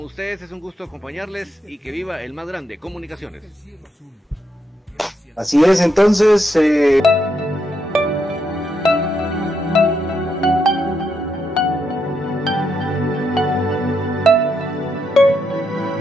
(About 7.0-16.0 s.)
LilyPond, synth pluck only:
\new Staff \with { instrumentName = "Synth pluck" } { \time 4/4 \key g \lydian \tempo 4 = 133 e''2 d''2 | e''2 e''4. fis''8 | g''2 fis''2 | g''2 fis''2 |
e''2 cis''2 | }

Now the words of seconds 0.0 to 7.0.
ustedes. Es un gusto acompañarles y que viva el más grande, Comunicaciones. Así es, entonces, eh,